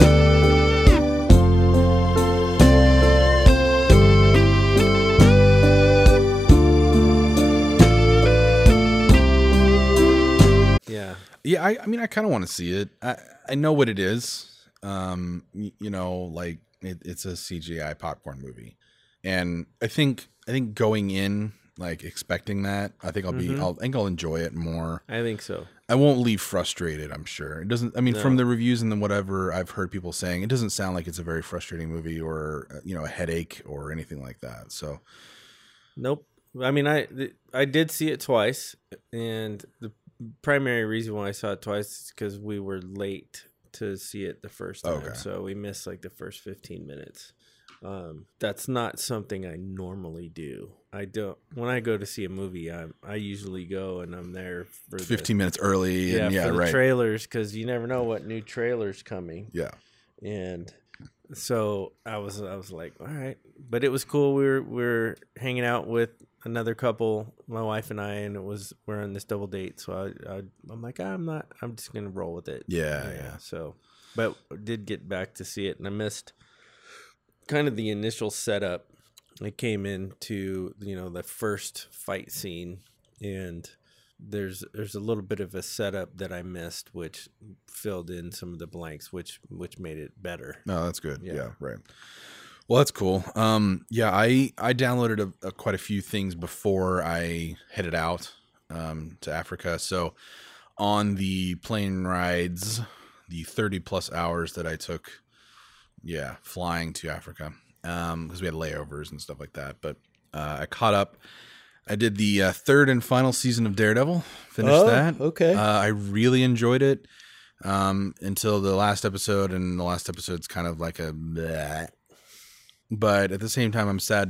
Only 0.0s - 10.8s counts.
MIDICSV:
0, 0, Header, 1, 8, 480
1, 0, Start_track
1, 0, Key_signature, 0, "major"
1, 0, Tempo, 865801
1, 726, Time_signature, 6, 3, 24, 8
1, 5979, End_track
2, 0, Start_track
2, 0, Title_t, "String section"
2, 0, Program_c, 0, 48
2, 0, Note_on_c, 0, 71, 66
2, 0, Note_on_c, 0, 74, 69
2, 0, Note_on_c, 0, 79, 69
2, 0, Note_on_c, 0, 86, 73
2, 702, Note_off_c, 0, 74, 0
2, 704, Note_off_c, 0, 86, 0
2, 710, Note_off_c, 0, 71, 0
2, 711, Note_off_c, 0, 79, 0
2, 722, Note_on_c, 0, 69, 78
2, 725, Note_on_c, 0, 84, 87
2, 726, Note_on_c, 0, 72, 65
2, 727, Note_on_c, 0, 77, 68
2, 2148, Note_off_c, 0, 69, 0
2, 2150, Note_off_c, 0, 77, 0
2, 2152, Note_on_c, 0, 76, 66
2, 2155, Note_on_c, 0, 67, 75
2, 2861, Note_off_c, 0, 84, 0
2, 2862, Note_off_c, 0, 72, 0
2, 2870, Note_off_c, 0, 76, 0
2, 2871, Note_off_c, 0, 67, 0
2, 2879, Note_on_c, 0, 74, 67
2, 2881, Note_on_c, 0, 71, 75
2, 2881, Note_on_c, 0, 86, 80
2, 2884, Note_on_c, 0, 79, 69
2, 3594, Note_off_c, 0, 71, 0
2, 3596, Note_off_c, 0, 79, 0
2, 3606, Note_on_c, 0, 77, 67
2, 3608, Note_on_c, 0, 69, 73
2, 5019, Note_off_c, 0, 74, 0
2, 5020, Note_off_c, 0, 86, 0
2, 5030, Note_off_c, 0, 77, 0
2, 5031, Note_off_c, 0, 69, 0
2, 5046, Note_on_c, 0, 72, 65
2, 5048, Note_on_c, 0, 76, 66
2, 5048, Note_on_c, 0, 84, 78
2, 5050, Note_on_c, 0, 67, 72
2, 5979, Note_off_c, 0, 67, 0
2, 5979, Note_off_c, 0, 72, 0
2, 5979, Note_off_c, 0, 76, 0
2, 5979, Note_off_c, 0, 84, 0
2, 5979, End_track
3, 0, Start_track
3, 0, Title_t, "Lead electric guitar"
3, 0, Program_c, 1, 29
3, 22, Note_on_c, 1, 69, 82
3, 531, Note_off_c, 1, 69, 0
3, 1448, Note_on_c, 1, 74, 107
3, 1929, Note_off_c, 1, 74, 0
3, 1931, Note_on_c, 1, 72, 97
3, 2174, Note_off_c, 1, 72, 0
3, 2176, Note_on_c, 1, 69, 87
3, 2411, Note_off_c, 1, 69, 0
3, 2413, Note_on_c, 1, 67, 86
3, 2632, Note_off_c, 1, 67, 0
3, 2660, Note_on_c, 1, 69, 75
3, 2894, Note_on_c, 1, 71, 80
3, 2898, Note_off_c, 1, 69, 0
3, 3406, Note_off_c, 1, 71, 0
3, 4338, Note_on_c, 1, 69, 92
3, 4577, Note_off_c, 1, 69, 0
3, 4577, Note_on_c, 1, 71, 101
3, 4816, Note_off_c, 1, 71, 0
3, 4821, Note_on_c, 1, 69, 83
3, 5036, Note_off_c, 1, 69, 0
3, 5068, Note_on_c, 1, 67, 79
3, 5979, Note_off_c, 1, 67, 0
3, 5979, End_track
4, 0, Start_track
4, 0, Title_t, "French horn section"
4, 0, Program_c, 2, 60
4, 3354, Note_on_c, 2, 67, 94
4, 3581, Note_off_c, 2, 67, 0
4, 3595, Note_on_c, 2, 65, 105
4, 4198, Note_off_c, 2, 65, 0
4, 5979, End_track
5, 0, Start_track
5, 0, Title_t, "Steel-string acoustic guitar"
5, 0, Program_c, 3, 25
5, 0, Note_on_c, 3, 67, 69
5, 3, Note_on_c, 3, 62, 75
5, 6, Note_on_c, 3, 59, 57
5, 7, Note_on_c, 3, 55, 70
5, 8, Note_on_c, 3, 50, 62
5, 9, Note_on_c, 3, 43, 56
5, 232, Note_off_c, 3, 55, 0
5, 235, Note_off_c, 3, 59, 0
5, 238, Note_on_c, 3, 55, 70
5, 239, Note_off_c, 3, 62, 0
5, 242, Note_on_c, 3, 59, 73
5, 243, Note_off_c, 3, 67, 0
5, 246, Note_on_c, 3, 62, 58
5, 247, Note_off_c, 3, 50, 0
5, 248, Note_off_c, 3, 43, 0
5, 250, Note_on_c, 3, 67, 66
5, 469, Note_off_c, 3, 67, 0
5, 475, Note_off_c, 3, 62, 0
5, 476, Note_on_c, 3, 67, 50
5, 478, Note_off_c, 3, 59, 0
5, 482, Note_off_c, 3, 55, 0
5, 482, Note_on_c, 3, 62, 45
5, 485, Note_on_c, 3, 59, 44
5, 489, Note_on_c, 3, 55, 43
5, 714, Note_off_c, 3, 55, 0
5, 716, Note_off_c, 3, 59, 0
5, 716, Note_on_c, 3, 53, 98
5, 719, Note_off_c, 3, 62, 0
5, 719, Note_on_c, 3, 60, 102
5, 721, Note_off_c, 3, 67, 0
5, 721, Note_on_c, 3, 65, 99
5, 724, Note_on_c, 3, 69, 105
5, 949, Note_off_c, 3, 69, 0
5, 956, Note_on_c, 3, 69, 62
5, 959, Note_off_c, 3, 65, 0
5, 961, Note_off_c, 3, 53, 0
5, 962, Note_off_c, 3, 60, 0
5, 965, Note_on_c, 3, 65, 54
5, 971, Note_on_c, 3, 60, 52
5, 1195, Note_off_c, 3, 60, 0
5, 1196, Note_on_c, 3, 53, 71
5, 1198, Note_off_c, 3, 65, 0
5, 1200, Note_off_c, 3, 69, 0
5, 1201, Note_on_c, 3, 60, 70
5, 1204, Note_on_c, 3, 65, 69
5, 1208, Note_on_c, 3, 69, 79
5, 1426, Note_off_c, 3, 69, 0
5, 1430, Note_off_c, 3, 65, 0
5, 1433, Note_off_c, 3, 60, 0
5, 1433, Note_on_c, 3, 69, 80
5, 1435, Note_off_c, 3, 53, 0
5, 1436, Note_on_c, 3, 65, 77
5, 1439, Note_on_c, 3, 60, 71
5, 1442, Note_on_c, 3, 53, 55
5, 1664, Note_off_c, 3, 53, 0
5, 1668, Note_off_c, 3, 60, 0
5, 1671, Note_on_c, 3, 53, 56
5, 1672, Note_off_c, 3, 65, 0
5, 1675, Note_off_c, 3, 69, 0
5, 1675, Note_on_c, 3, 60, 68
5, 1678, Note_on_c, 3, 65, 62
5, 1682, Note_on_c, 3, 69, 73
5, 1904, Note_off_c, 3, 69, 0
5, 1911, Note_on_c, 3, 69, 45
5, 1913, Note_off_c, 3, 65, 0
5, 1917, Note_off_c, 3, 53, 0
5, 1917, Note_off_c, 3, 60, 0
5, 1920, Note_on_c, 3, 65, 44
5, 1924, Note_on_c, 3, 60, 46
5, 2152, Note_off_c, 3, 60, 0
5, 2153, Note_on_c, 3, 43, 80
5, 2155, Note_on_c, 3, 52, 86
5, 2157, Note_off_c, 3, 69, 0
5, 2158, Note_off_c, 3, 65, 0
5, 2158, Note_on_c, 3, 55, 90
5, 2158, Note_on_c, 3, 60, 94
5, 2160, Note_on_c, 3, 64, 97
5, 2162, Note_on_c, 3, 67, 86
5, 2387, Note_off_c, 3, 67, 0
5, 2393, Note_off_c, 3, 64, 0
5, 2393, Note_on_c, 3, 67, 49
5, 2395, Note_off_c, 3, 60, 0
5, 2398, Note_off_c, 3, 43, 0
5, 2399, Note_off_c, 3, 52, 0
5, 2399, Note_off_c, 3, 55, 0
5, 2399, Note_on_c, 3, 64, 47
5, 2401, Note_on_c, 3, 60, 43
5, 2406, Note_on_c, 3, 55, 44
5, 2628, Note_off_c, 3, 55, 0
5, 2634, Note_off_c, 3, 60, 0
5, 2635, Note_on_c, 3, 55, 53
5, 2638, Note_off_c, 3, 67, 0
5, 2639, Note_off_c, 3, 64, 0
5, 2641, Note_on_c, 3, 60, 61
5, 2646, Note_on_c, 3, 64, 64
5, 2649, Note_on_c, 3, 67, 61
5, 2870, Note_off_c, 3, 67, 0
5, 2875, Note_off_c, 3, 55, 0
5, 2877, Note_off_c, 3, 64, 0
5, 2877, Note_on_c, 3, 67, 74
5, 2878, Note_off_c, 3, 60, 0
5, 2879, Note_on_c, 3, 62, 66
5, 2880, Note_on_c, 3, 59, 66
5, 2882, Note_on_c, 3, 55, 64
5, 2884, Note_on_c, 3, 43, 55
5, 2884, Note_on_c, 3, 50, 55
5, 3109, Note_off_c, 3, 55, 0
5, 3114, Note_off_c, 3, 59, 0
5, 3115, Note_on_c, 3, 55, 58
5, 3119, Note_off_c, 3, 62, 0
5, 3120, Note_off_c, 3, 67, 0
5, 3120, Note_on_c, 3, 59, 63
5, 3123, Note_off_c, 3, 50, 0
5, 3124, Note_off_c, 3, 43, 0
5, 3126, Note_on_c, 3, 62, 59
5, 3128, Note_on_c, 3, 67, 65
5, 3349, Note_off_c, 3, 67, 0
5, 3355, Note_off_c, 3, 62, 0
5, 3356, Note_on_c, 3, 67, 45
5, 3358, Note_off_c, 3, 59, 0
5, 3359, Note_off_c, 3, 55, 0
5, 3362, Note_on_c, 3, 62, 49
5, 3364, Note_on_c, 3, 59, 39
5, 3369, Note_on_c, 3, 55, 41
5, 3591, Note_off_c, 3, 62, 0
5, 3591, Note_on_c, 3, 50, 89
5, 3592, Note_off_c, 3, 55, 0
5, 3594, Note_on_c, 3, 53, 79
5, 3596, Note_off_c, 3, 59, 0
5, 3598, Note_off_c, 3, 67, 0
5, 3598, Note_on_c, 3, 62, 90
5, 3598, Note_on_c, 3, 65, 96
5, 3600, Note_on_c, 3, 69, 109
5, 3829, Note_off_c, 3, 69, 0
5, 3835, Note_off_c, 3, 65, 0
5, 3835, Note_on_c, 3, 69, 64
5, 3837, Note_off_c, 3, 50, 0
5, 3838, Note_off_c, 3, 53, 0
5, 3840, Note_off_c, 3, 62, 0
5, 3841, Note_on_c, 3, 65, 55
5, 3846, Note_on_c, 3, 62, 50
5, 4072, Note_off_c, 3, 62, 0
5, 4072, Note_on_c, 3, 53, 72
5, 4075, Note_off_c, 3, 65, 0
5, 4079, Note_off_c, 3, 69, 0
5, 4079, Note_on_c, 3, 62, 65
5, 4081, Note_on_c, 3, 65, 71
5, 4086, Note_on_c, 3, 69, 80
5, 4310, Note_off_c, 3, 69, 0
5, 4313, Note_off_c, 3, 65, 0
5, 4315, Note_off_c, 3, 62, 0
5, 4316, Note_on_c, 3, 69, 74
5, 4317, Note_off_c, 3, 53, 0
5, 4320, Note_on_c, 3, 65, 69
5, 4322, Note_on_c, 3, 62, 58
5, 4324, Note_on_c, 3, 53, 68
5, 4326, Note_on_c, 3, 50, 64
5, 4548, Note_off_c, 3, 53, 0
5, 4555, Note_off_c, 3, 62, 0
5, 4555, Note_on_c, 3, 53, 57
5, 4558, Note_off_c, 3, 65, 0
5, 4559, Note_off_c, 3, 69, 0
5, 4561, Note_on_c, 3, 62, 61
5, 4564, Note_off_c, 3, 50, 0
5, 4564, Note_on_c, 3, 65, 64
5, 4569, Note_on_c, 3, 69, 72
5, 4791, Note_off_c, 3, 69, 0
5, 4797, Note_off_c, 3, 65, 0
5, 4798, Note_on_c, 3, 69, 53
5, 4799, Note_off_c, 3, 53, 0
5, 4802, Note_off_c, 3, 62, 0
5, 4804, Note_on_c, 3, 65, 47
5, 4811, Note_on_c, 3, 62, 41
5, 5037, Note_on_c, 3, 48, 80
5, 5040, Note_off_c, 3, 69, 0
5, 5041, Note_off_c, 3, 62, 0
5, 5042, Note_on_c, 3, 55, 81
5, 5043, Note_off_c, 3, 65, 0
5, 5044, Note_on_c, 3, 60, 83
5, 5046, Note_on_c, 3, 64, 88
5, 5047, Note_on_c, 3, 67, 94
5, 5271, Note_off_c, 3, 67, 0
5, 5278, Note_off_c, 3, 64, 0
5, 5278, Note_on_c, 3, 67, 57
5, 5280, Note_off_c, 3, 48, 0
5, 5282, Note_off_c, 3, 55, 0
5, 5283, Note_off_c, 3, 60, 0
5, 5285, Note_on_c, 3, 64, 47
5, 5291, Note_on_c, 3, 60, 48
5, 5518, Note_off_c, 3, 60, 0
5, 5518, Note_on_c, 3, 55, 60
5, 5520, Note_off_c, 3, 67, 0
5, 5521, Note_off_c, 3, 64, 0
5, 5525, Note_on_c, 3, 60, 66
5, 5527, Note_on_c, 3, 64, 64
5, 5532, Note_on_c, 3, 67, 62
5, 5752, Note_off_c, 3, 67, 0
5, 5756, Note_off_c, 3, 64, 0
5, 5758, Note_off_c, 3, 60, 0
5, 5758, Note_on_c, 3, 67, 78
5, 5760, Note_off_c, 3, 55, 0
5, 5763, Note_on_c, 3, 64, 84
5, 5765, Note_on_c, 3, 60, 84
5, 5767, Note_on_c, 3, 55, 66
5, 5768, Note_on_c, 3, 48, 67
5, 5979, Note_off_c, 3, 48, 0
5, 5979, Note_off_c, 3, 55, 0
5, 5979, Note_off_c, 3, 60, 0
5, 5979, Note_off_c, 3, 64, 0
5, 5979, Note_off_c, 3, 67, 0
5, 5979, End_track
6, 0, Start_track
6, 0, Title_t, "Grand piano"
6, 0, Program_c, 4, 0
6, 0, Control_c, 4, 64, 127
6, 0, Note_on_c, 4, 55, 64
6, 0, Note_on_c, 4, 62, 60
6, 0, Note_on_c, 4, 67, 53
6, 225, Note_off_c, 4, 67, 0
6, 233, Note_on_c, 4, 67, 57
6, 470, Note_off_c, 4, 62, 0
6, 478, Note_on_c, 4, 62, 53
6, 704, Note_off_c, 4, 55, 0
6, 704, Note_off_c, 4, 67, 0
6, 714, Note_off_c, 4, 62, 0
6, 717, Note_on_c, 4, 53, 66
6, 733, Control_c, 4, 64, 0
6, 841, Control_c, 4, 64, 127
6, 962, Note_on_c, 4, 60, 54
6, 1195, Note_on_c, 4, 69, 59
6, 1430, Note_off_c, 4, 60, 0
6, 1439, Note_on_c, 4, 60, 61
6, 1665, Note_off_c, 4, 69, 0
6, 1673, Note_on_c, 4, 69, 57
6, 1907, Note_off_c, 4, 60, 0
6, 1916, Note_on_c, 4, 60, 53
6, 2137, Note_off_c, 4, 53, 0
6, 2144, Note_off_c, 4, 69, 0
6, 2152, Note_off_c, 4, 60, 0
6, 2160, Note_on_c, 4, 55, 62
6, 2172, Control_c, 4, 64, 0
6, 2257, Control_c, 4, 64, 127
6, 2399, Note_on_c, 4, 64, 47
6, 2629, Note_off_c, 4, 55, 0
6, 2638, Note_on_c, 4, 55, 53
6, 2866, Note_off_c, 4, 64, 0
6, 2872, Note_off_c, 4, 55, 0
6, 2881, Note_on_c, 4, 55, 66
6, 2891, Control_c, 4, 64, 0
6, 2976, Control_c, 4, 64, 127
6, 3121, Note_on_c, 4, 62, 58
6, 3362, Note_on_c, 4, 67, 51
6, 3580, Note_off_c, 4, 55, 0
6, 3587, Note_off_c, 4, 62, 0
6, 3595, Note_off_c, 4, 67, 0
6, 3608, Note_on_c, 4, 50, 60
6, 3609, Control_c, 4, 64, 0
6, 3722, Control_c, 4, 64, 127
6, 3848, Note_on_c, 4, 57, 50
6, 4086, Note_on_c, 4, 62, 54
6, 4322, Note_on_c, 4, 65, 63
6, 4552, Note_off_c, 4, 62, 0
6, 4560, Note_on_c, 4, 62, 54
6, 4783, Note_off_c, 4, 57, 0
6, 4805, Note_on_c, 4, 57, 51
6, 5021, Note_off_c, 4, 65, 0
6, 5023, Note_off_c, 4, 50, 0
6, 5027, Note_off_c, 4, 62, 0
6, 5037, Note_off_c, 4, 57, 0
6, 5039, Note_on_c, 4, 48, 61
6, 5050, Control_c, 4, 64, 0
6, 5137, Control_c, 4, 64, 127
6, 5278, Note_on_c, 4, 55, 54
6, 5525, Note_on_c, 4, 64, 59
6, 5758, Note_off_c, 4, 55, 0
6, 5766, Note_on_c, 4, 55, 64
6, 5979, Note_off_c, 4, 48, 0
6, 5979, Note_off_c, 4, 55, 0
6, 5979, Note_off_c, 4, 64, 0
6, 5979, End_track
7, 0, Start_track
7, 0, Title_t, "Fingered electric bass"
7, 0, Program_c, 5, 33
7, 0, Note_on_c, 5, 38, 92
7, 699, Note_off_c, 5, 38, 0
7, 720, Note_on_c, 5, 29, 99
7, 1419, Note_off_c, 5, 29, 0
7, 1439, Note_on_c, 5, 36, 96
7, 2139, Note_off_c, 5, 36, 0
7, 2158, Note_on_c, 5, 31, 111
7, 2858, Note_off_c, 5, 31, 0
7, 2874, Note_on_c, 5, 31, 98
7, 3576, Note_off_c, 5, 31, 0
7, 3601, Note_on_c, 5, 38, 90
7, 4299, Note_off_c, 5, 38, 0
7, 4320, Note_on_c, 5, 33, 94
7, 5019, Note_off_c, 5, 33, 0
7, 5039, Note_on_c, 5, 36, 106
7, 5739, Note_off_c, 5, 36, 0
7, 5759, Note_on_c, 5, 31, 93
7, 5979, Note_off_c, 5, 31, 0
7, 5979, End_track
8, 0, Start_track
8, 0, Title_t, "Drums"
8, 1, Note_on_c, 9, 42, 90
8, 8, Note_on_c, 9, 38, 106
8, 56, Note_off_c, 9, 42, 0
8, 63, Note_off_c, 9, 38, 0
8, 241, Note_on_c, 9, 42, 42
8, 297, Note_off_c, 9, 42, 0
8, 481, Note_on_c, 9, 36, 90
8, 484, Note_on_c, 9, 42, 71
8, 536, Note_off_c, 9, 36, 0
8, 539, Note_off_c, 9, 42, 0
8, 721, Note_on_c, 9, 36, 96
8, 724, Note_on_c, 9, 42, 84
8, 776, Note_off_c, 9, 36, 0
8, 779, Note_off_c, 9, 42, 0
8, 966, Note_on_c, 9, 42, 48
8, 1022, Note_off_c, 9, 42, 0
8, 1205, Note_on_c, 9, 42, 64
8, 1261, Note_off_c, 9, 42, 0
8, 1439, Note_on_c, 9, 42, 85
8, 1446, Note_on_c, 9, 38, 97
8, 1494, Note_off_c, 9, 42, 0
8, 1501, Note_off_c, 9, 38, 0
8, 1679, Note_on_c, 9, 42, 41
8, 1734, Note_off_c, 9, 42, 0
8, 1919, Note_on_c, 9, 36, 91
8, 1924, Note_on_c, 9, 42, 71
8, 1975, Note_off_c, 9, 36, 0
8, 1979, Note_off_c, 9, 42, 0
8, 2160, Note_on_c, 9, 36, 94
8, 2163, Note_on_c, 9, 42, 89
8, 2216, Note_off_c, 9, 36, 0
8, 2218, Note_off_c, 9, 42, 0
8, 2408, Note_on_c, 9, 42, 47
8, 2464, Note_off_c, 9, 42, 0
8, 2646, Note_on_c, 9, 42, 68
8, 2702, Note_off_c, 9, 42, 0
8, 2881, Note_on_c, 9, 42, 76
8, 2888, Note_on_c, 9, 38, 99
8, 2936, Note_off_c, 9, 42, 0
8, 2944, Note_off_c, 9, 38, 0
8, 3121, Note_on_c, 9, 42, 40
8, 3176, Note_off_c, 9, 42, 0
8, 3360, Note_on_c, 9, 36, 86
8, 3363, Note_on_c, 9, 42, 69
8, 3415, Note_off_c, 9, 36, 0
8, 3418, Note_off_c, 9, 42, 0
8, 3600, Note_on_c, 9, 36, 93
8, 3600, Note_on_c, 9, 42, 79
8, 3655, Note_off_c, 9, 36, 0
8, 3656, Note_off_c, 9, 42, 0
8, 3842, Note_on_c, 9, 42, 46
8, 3898, Note_off_c, 9, 42, 0
8, 4085, Note_on_c, 9, 42, 71
8, 4140, Note_off_c, 9, 42, 0
8, 4319, Note_on_c, 9, 42, 81
8, 4327, Note_on_c, 9, 38, 99
8, 4375, Note_off_c, 9, 42, 0
8, 4382, Note_off_c, 9, 38, 0
8, 4559, Note_on_c, 9, 42, 42
8, 4615, Note_off_c, 9, 42, 0
8, 4801, Note_on_c, 9, 36, 82
8, 4803, Note_on_c, 9, 42, 67
8, 4856, Note_off_c, 9, 36, 0
8, 4858, Note_off_c, 9, 42, 0
8, 5040, Note_on_c, 9, 42, 86
8, 5041, Note_on_c, 9, 36, 94
8, 5096, Note_off_c, 9, 36, 0
8, 5096, Note_off_c, 9, 42, 0
8, 5284, Note_on_c, 9, 42, 51
8, 5339, Note_off_c, 9, 42, 0
8, 5523, Note_on_c, 9, 42, 65
8, 5579, Note_off_c, 9, 42, 0
8, 5760, Note_on_c, 9, 42, 85
8, 5767, Note_on_c, 9, 38, 91
8, 5815, Note_off_c, 9, 42, 0
8, 5822, Note_off_c, 9, 38, 0
8, 5979, End_track
0, 0, End_of_file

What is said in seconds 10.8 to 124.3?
yeah. Yeah. I, I mean, I kind of want to see it. I I know what it is. Um, you know, like it, it's a CGI popcorn movie, and I think I think going in like expecting that, I think I'll be Mhm. I'll I think I'll enjoy it more. I think so. I won't leave frustrated. I'm sure it doesn't. I mean, No. from the reviews and the whatever I've heard people saying, it doesn't sound like it's a very frustrating movie or uh, you know a headache or anything like that. So Nope. I mean, I I did see it twice, and the primary reason why I saw it twice is because we were late to see it the first time, Okay. so we missed like the first fifteen minutes. Um, that's not something I normally do. I don't. When I go to see a movie, I I usually go and I'm there for 15 minutes early. Yeah, and yeah, for the right. trailers because you never know what new trailers coming yeah. and so I was I was like, all right, but it was cool. We were we are hanging out with another couple, my wife and I, and it was we're on this double date. So I, I I'm like, ah, I'm not. I'm just gonna roll with it. Yeah, yeah. So, but did get back to see it, and I missed kind of the initial setup. I came into you know the first fight scene, and there's there's a little bit of a setup that I missed, which filled in some of the blanks, which which made it better. No, that's good. Yeah. Yeah. right. Well, that's cool. Um, yeah, I I downloaded a, a, quite a few things before I headed out um, to Africa. So on the plane rides, the thirty plus hours that I took, yeah, flying to Africa um, because we had layovers and stuff like that. But uh, I caught up. I did the uh, third and final season of Daredevil. Finished Oh, that. okay. Uh, I really enjoyed it um, until the last episode, and the last episode's kind of like a. bleh. But at the same time, I'm sad